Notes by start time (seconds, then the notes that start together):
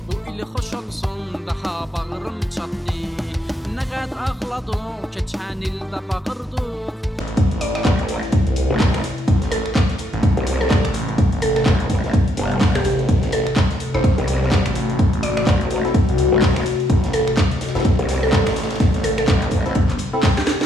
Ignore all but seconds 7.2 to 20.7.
Already playing: A1 C3 A3 E4, impact
7.28 closed hi-hat
7.37 kick, closed hi-hat, ride
7.51 A1, closed hi-hat
7.61 D5, open hi-hat, ride
7.75 D5, finger snap, snare
7.84 A1, kick, snare, clap, closed hi-hat, ride
7.99 closed hi-hat
8.09 open hi-hat, ride
8.23 snare, closed hi-hat
8.32 kick, closed hi-hat, ride
8.47 C2, closed hi-hat
8.56 open hi-hat, ride
8.70 A1
8.80 kick, snare, clap, closed hi-hat, open hi-hat
8.94 finger snap, snare, closed hi-hat
9.03 snare, open hi-hat, ride
9.18 closed hi-hat
9.28 A1, kick, closed hi-hat, ride
9.42 snare, closed hi-hat
9.51 A4, snare, open hi-hat, ride
9.66 finger snap
9.75 kick, snare, clap, closed hi-hat, ride
9.89 snare, closed hi-hat
9.98 open hi-hat, ride
10.13 A1, closed hi-hat
10.23 kick, closed hi-hat, ride
10.37 C2, closed hi-hat
10.47 open hi-hat, ride
10.61 A4, snare
10.70 A4, kick, snare, clap, closed hi-hat, ride
10.85 A1, finger snap, closed hi-hat, ride
10.94 snare, open hi-hat, ride
11.09 closed hi-hat
11.18 kick, closed hi-hat, ride
11.32 A1, closed hi-hat
11.42 A4, open hi-hat, ride
11.56 A4, finger snap, snare
11.65 A1, kick, snare, clap, closed hi-hat, ride
11.80 closed hi-hat
11.90 kick, open hi-hat, ride
12.04 A1, snare, closed hi-hat
12.13 kick, closed hi-hat, ride
12.28 closed hi-hat
12.37 G1, open hi-hat, ride
12.51 closed hi-hat
12.60 kick, snare, clap, closed hi-hat, open hi-hat
12.75 G4, finger snap, snare, closed hi-hat
12.84 A1 G4, snare, open hi-hat, ride
12.99 closed hi-hat
13.09 A1 F#4, kick, closed hi-hat, ride
13.22 snare, closed hi-hat
13.32 A4, snare, open hi-hat, ride
13.47 finger snap
13.56 kick, snare, clap, closed hi-hat, ride
13.71 snare, closed hi-hat
13.80 open hi-hat, ride
13.94 A1 C4 E4 A4 C5, closed hi-hat
14.04 kick, closed hi-hat, ride
14.18 C2, closed hi-hat
14.28 open hi-hat, ride
14.43 snare
14.51 kick, snare, clap, closed hi-hat, ride
14.66 A1, finger snap, closed hi-hat, ride
14.75 snare, open hi-hat, ride
14.90 closed hi-hat
14.99 kick, closed hi-hat, ride
15.13 A1, closed hi-hat
15.23 D5, open hi-hat, ride
15.37 D5, finger snap, snare
15.47 A1, kick, snare, clap, closed hi-hat, ride
15.61 closed hi-hat
15.70 open hi-hat, ride
15.85 C4 E4 A4, snare, closed hi-hat
15.94 kick, closed hi-hat, ride
16.09 C2, closed hi-hat
16.18 open hi-hat, ride
16.32 A1
16.42 kick, snare, clap, closed hi-hat, open hi-hat
16.56 finger snap, snare, closed hi-hat
16.66 snare, open hi-hat, ride
16.80 closed hi-hat
16.90 A1, kick, closed hi-hat, ride
17.04 snare, closed hi-hat
17.13 A4, snare, open hi-hat, ride
17.28 finger snap
17.37 kick, snare, clap, closed hi-hat, ride
17.51 snare, closed hi-hat
17.61 snare, open hi-hat, ride
17.68 snare, ride
17.75 A1 C4 E4 A4, snare, closed hi-hat, ride
17.80 snare, ride
17.85 kick, closed hi-hat, ride
17.99 C2, closed hi-hat
18.08 snare, open hi-hat
18.23 A4, snare
18.33 A4, kick, snare, clap, closed hi-hat, ride
18.46 A1, finger snap, snare, closed hi-hat, open hi-hat
18.56 snare, open hi-hat, ride
18.63 snare, ride
18.70 snare, closed hi-hat, ride
18.75 snare, ride
18.80 kick, snare, closed hi-hat, open hi-hat
18.94 A1, snare, closed hi-hat
19.04 A4, snare, open hi-hat, ride
19.18 A4, finger snap, snare, closed hi-hat
19.28 A1, kick, snare, clap, closed hi-hat, ride
19.42 clap, closed hi-hat
19.51 kick, open hi-hat, ride
19.65 A1 C4 E4 A4, snare, closed hi-hat
19.75 G1, kick, closed hi-hat, ride
19.90 clap, closed hi-hat
19.98 open hi-hat, ride
20.13 C4 E4 A4
20.23 kick, snare, clap, closed hi-hat, open hi-hat
20.37 G4, snare, closed hi-hat
20.46 G4, snare, open hi-hat, ride
20.61 snare, closed hi-hat